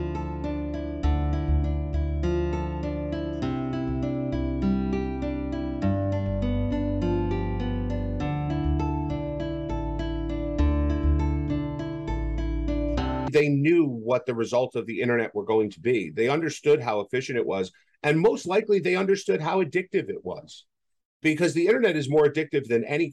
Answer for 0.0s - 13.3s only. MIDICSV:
0, 0, Header, 1, 4, 480
1, 0, Start_track
1, 0, Tempo, 597015
1, 834, Time_signature, 4, 2, 24, 8
1, 10677, End_track
2, 0, Start_track
2, 0, Title_t, "Nylon-string guitar"
2, 0, Program_c, 0, 24
2, 0, Note_on_c, 0, 50, 73
2, 0, Note_on_c, 0, 53, 56
2, 0, Note_on_c, 0, 62, 50
2, 0, Note_on_c, 0, 64, 52
2, 0, Note_on_c, 0, 69, 52
2, 116, Note_off_c, 0, 69, 0
2, 119, Note_on_c, 0, 69, 52
2, 348, Note_off_c, 0, 62, 0
2, 352, Note_on_c, 0, 62, 53
2, 589, Note_off_c, 0, 64, 0
2, 592, Note_on_c, 0, 64, 55
2, 826, Note_off_c, 0, 50, 0
2, 829, Note_on_c, 0, 50, 70
2, 1064, Note_off_c, 0, 64, 0
2, 1068, Note_on_c, 0, 64, 53
2, 1315, Note_off_c, 0, 62, 0
2, 1318, Note_on_c, 0, 62, 50
2, 1556, Note_off_c, 0, 64, 0
2, 1559, Note_on_c, 0, 64, 48
2, 1784, Note_off_c, 0, 53, 0
2, 1793, Note_on_c, 0, 53, 63
2, 2022, Note_off_c, 0, 69, 0
2, 2032, Note_on_c, 0, 69, 51
2, 2271, Note_off_c, 0, 62, 0
2, 2275, Note_on_c, 0, 62, 56
2, 2508, Note_off_c, 0, 64, 0
2, 2511, Note_on_c, 0, 64, 56
2, 2746, Note_off_c, 0, 50, 0
2, 2750, Note_on_c, 0, 48, 74
2, 2801, Note_off_c, 0, 69, 0
2, 2802, Note_off_c, 0, 53, 0
2, 2994, Note_off_c, 0, 64, 0
2, 2997, Note_on_c, 0, 64, 53
2, 3022, Note_off_c, 0, 62, 0
2, 3236, Note_on_c, 0, 62, 54
2, 3467, Note_off_c, 0, 64, 0
2, 3476, Note_on_c, 0, 64, 53
2, 3714, Note_on_c, 0, 55, 60
2, 3961, Note_on_c, 0, 67, 53
2, 4194, Note_off_c, 0, 62, 0
2, 4197, Note_on_c, 0, 62, 51
2, 4431, Note_off_c, 0, 64, 0
2, 4441, Note_on_c, 0, 64, 55
2, 4671, Note_off_c, 0, 48, 0
2, 4679, Note_on_c, 0, 43, 73
2, 4725, Note_off_c, 0, 64, 0
2, 4921, Note_off_c, 0, 62, 0
2, 4921, Note_on_c, 0, 62, 57
2, 5162, Note_on_c, 0, 59, 56
2, 5400, Note_off_c, 0, 62, 0
2, 5403, Note_on_c, 0, 62, 53
2, 5637, Note_off_c, 0, 55, 0
2, 5640, Note_on_c, 0, 53, 56
2, 5665, Note_off_c, 0, 67, 0
2, 5876, Note_on_c, 0, 67, 55
2, 6098, Note_off_c, 0, 59, 0
2, 6108, Note_on_c, 0, 59, 53
2, 6347, Note_off_c, 0, 62, 0
2, 6350, Note_on_c, 0, 62, 57
2, 6593, Note_on_c, 0, 50, 72
2, 6595, Note_off_c, 0, 43, 0
2, 6638, Note_off_c, 0, 59, 0
2, 6642, Note_off_c, 0, 67, 0
2, 6830, Note_off_c, 0, 62, 0
2, 6833, Note_on_c, 0, 64, 55
2, 6857, Note_off_c, 0, 53, 0
2, 7070, Note_on_c, 0, 69, 57
2, 7315, Note_on_c, 0, 62, 57
2, 7552, Note_off_c, 0, 64, 0
2, 7555, Note_on_c, 0, 64, 52
2, 7785, Note_off_c, 0, 69, 0
2, 7794, Note_on_c, 0, 69, 56
2, 8029, Note_off_c, 0, 64, 0
2, 8033, Note_on_c, 0, 64, 57
2, 8273, Note_off_c, 0, 62, 0
2, 8276, Note_on_c, 0, 62, 56
2, 8506, Note_off_c, 0, 50, 0
2, 8509, Note_on_c, 0, 50, 75
2, 8757, Note_off_c, 0, 64, 0
2, 8760, Note_on_c, 0, 64, 57
2, 8989, Note_off_c, 0, 69, 0
2, 8999, Note_on_c, 0, 69, 61
2, 9241, Note_off_c, 0, 62, 0
2, 9244, Note_on_c, 0, 62, 56
2, 9477, Note_off_c, 0, 64, 0
2, 9480, Note_on_c, 0, 64, 58
2, 9698, Note_off_c, 0, 69, 0
2, 9708, Note_on_c, 0, 69, 54
2, 9949, Note_off_c, 0, 64, 0
2, 9952, Note_on_c, 0, 64, 55
2, 10191, Note_off_c, 0, 62, 0
2, 10194, Note_on_c, 0, 62, 59
2, 10427, Note_off_c, 0, 50, 0
2, 10430, Note_on_c, 0, 48, 73
2, 10476, Note_off_c, 0, 69, 0
2, 10666, Note_off_c, 0, 64, 0
2, 10677, Note_off_c, 0, 48, 0
2, 10677, Note_off_c, 0, 62, 0
2, 10677, End_track
3, 0, Start_track
3, 0, Title_t, "Five-string banjo"
3, 0, Program_c, 1, 105
3, 10433, Note_on_c, 1, 50, 78
3, 10677, Note_off_c, 1, 50, 0
3, 10677, End_track
4, 0, Start_track
4, 0, Title_t, "Upright bass"
4, 0, Program_c, 2, 32
4, 0, Note_on_c, 2, 38, 82
4, 801, Note_off_c, 2, 38, 0
4, 830, Note_on_c, 2, 38, 86
4, 1163, Note_off_c, 2, 38, 0
4, 1189, Note_on_c, 2, 38, 80
4, 1523, Note_off_c, 2, 38, 0
4, 1551, Note_on_c, 2, 38, 85
4, 2756, Note_off_c, 2, 38, 0
4, 2756, Note_on_c, 2, 36, 82
4, 3086, Note_off_c, 2, 36, 0
4, 3116, Note_on_c, 2, 36, 82
4, 3446, Note_off_c, 2, 36, 0
4, 3475, Note_on_c, 2, 36, 87
4, 4642, Note_off_c, 2, 36, 0
4, 4676, Note_on_c, 2, 31, 82
4, 5006, Note_off_c, 2, 31, 0
4, 5032, Note_on_c, 2, 31, 81
4, 5363, Note_off_c, 2, 31, 0
4, 5391, Note_on_c, 2, 31, 83
4, 6559, Note_off_c, 2, 31, 0
4, 6590, Note_on_c, 2, 38, 84
4, 6922, Note_off_c, 2, 38, 0
4, 6947, Note_on_c, 2, 38, 80
4, 7280, Note_off_c, 2, 38, 0
4, 7307, Note_on_c, 2, 35, 75
4, 7757, Note_off_c, 2, 35, 0
4, 7788, Note_on_c, 2, 33, 77
4, 8477, Note_off_c, 2, 33, 0
4, 8510, Note_on_c, 2, 38, 94
4, 8841, Note_off_c, 2, 38, 0
4, 8869, Note_on_c, 2, 38, 84
4, 9201, Note_off_c, 2, 38, 0
4, 9228, Note_on_c, 2, 35, 85
4, 9677, Note_off_c, 2, 35, 0
4, 9712, Note_on_c, 2, 33, 75
4, 10427, Note_off_c, 2, 33, 0
4, 10427, Note_on_c, 2, 36, 89
4, 10677, Note_off_c, 2, 36, 0
4, 10677, End_track
0, 0, End_of_file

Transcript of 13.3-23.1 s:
they knew what the results of the internet were going to be. They understood how efficient it was. And most likely, they understood how addictive it was because the internet is more addictive than any